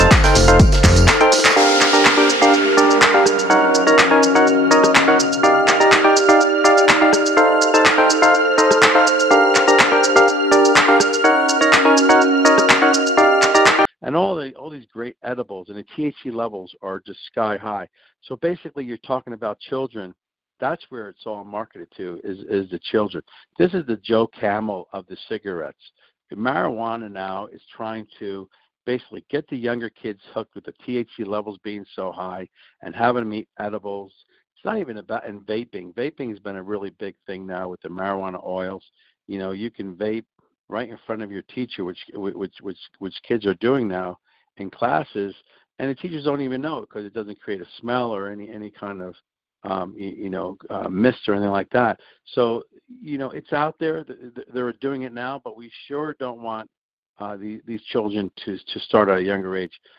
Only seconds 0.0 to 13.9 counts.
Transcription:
Already playing: D#4 G4 A4 C5 D5 F6
0.00 D#4 A4 C5 A5, shaker
0.11 kick, clap, closed hi-hat, tambourine, shaker
0.24 D#4 A4 C5 G5, snare, closed hi-hat, tambourine
0.34 F1, snare, open hi-hat, tambourine, shaker
0.48 D#4 A4 C5 F5, closed hi-hat, shaker
0.59 kick, closed hi-hat, tambourine, shaker
0.72 snare, closed hi-hat, tambourine
0.84 F1, kick, clap, open hi-hat, shaker
0.96 closed hi-hat, tambourine, shaker
1.07 snare, clap, closed hi-hat, tambourine, shaker
1.21 D#4 A4 C5 G5, closed hi-hat
1.32 snare, open hi-hat, tambourine, shaker
1.38 snare, tambourine
1.45 snare, clap, closed hi-hat, tambourine, shaker
1.50 snare, tambourine
1.56 D4 G4 A#4 F5 F6, downlifter, shaker
1.80 G4 A#4, clap, shaker
1.93 D4 G4 A#4 A#5, shaker
2.05 clap, shaker
2.17 D4 G4 A#4 G5
2.29 shaker
2.42 D4 G4 A#4 F5, shaker
2.54 shaker
2.77 D4 G4 A#4 D5, shaker
2.91 shaker
3.02 clap, shaker
3.14 D4 G4 A#4 F5
3.26 C#4, cross-stick, shaker
3.39 shaker
3.50 D#4 A#4 C#5 F#5, shaker
3.54 F#4
3.75 shaker
3.87 D#4 A#4 C#5 A#5, shaker
3.99 clap, shaker
4.11 D#4 A#4 C#5 D#5 G#5
4.23 shaker
4.35 D#4 A#4 C#5 F#5, shaker
4.47 shaker
4.71 D#4 A#4 C#5 D#5, shaker
4.83 cross-stick, shaker
4.95 clap, shaker
5.08 D#4 A#4 C#5 F#5
5.19 D#4, shaker
5.31 G4, shaker
5.43 D#4 G4 D5 F5, shaker
5.68 clap, shaker
5.75 D5
5.80 D#4 G4 D5 A#5, shaker
5.92 clap, shaker
6.04 D#4 G4 D5 G5
6.17 shaker
6.28 D#4 G4 D5 F5, shaker
6.41 shaker
6.64 D#4 G4 D5 F5, shaker
6.78 shaker
6.89 clap, shaker
7.01 D#4 G4 D5 F5
7.13 cross-stick, shaker
7.26 A4, shaker
7.37 D#4 A4 C5 F5, shaker
7.62 shaker
7.72 D#4 A4 C5 A5, shaker
7.86 clap, shaker
7.98 D#4 A4 C5 G5
8.10 shaker
8.22 D#4 A4 C5 F5, shaker
8.34 shaker
8.58 D#4 A4 C5 D#5, shaker
8.71 cross-stick, shaker
8.82 clap, shaker
8.95 D#4 A4 C5 F5
9.07 shaker
9.20 shaker
9.30 D4 G4 A#4 F5, shaker
9.46 G4
9.55 clap, shaker
9.67 D4 G4 A#4 A#5, shaker
9.79 clap, shaker
9.92 D4 G4 A#4 G5
10.04 A#4, shaker
10.16 D4 G4 A#4 F5, shaker
10.28 shaker
10.51 D4 G4 A#4 D5, shaker
10.65 shaker
10.76 clap, shaker
10.88 D4 G4 A#4 F5
11.00 C#4, cross-stick, shaker
11.13 shaker
11.24 D#4 F#4 A#4 C#5 F#5, shaker
11.49 shaker
11.61 D#4 A#4 C#5 A#5, shaker
11.73 clap, shaker
11.85 D#4 A#4 C#5 D#5 G#5
11.97 shaker
12.09 D#4 A#4 C#5 F#5, shaker
12.21 shaker
12.45 D#4 A#4 C#5 D#5, shaker
12.58 cross-stick, shaker
12.69 clap, shaker
12.82 D#4 A#4 C#5 F#5
12.94 D#4, shaker
13.07 shaker
13.17 D#4 G4 D5 F5, shaker
13.33 G4
13.42 clap, shaker
13.54 D#4 G4 D5 A#5, shaker
13.60 D5
13.66 clap, shaker
13.79 D#4 G4 D5 G5

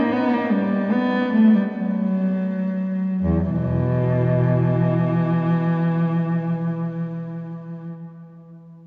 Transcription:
Already playing: A#3
0.12 B3
0.33 A#3
0.51 G3
0.92 B3
1.34 A3
1.55 G3
1.76 F#3
3.24 E2
3.50 B2 E3

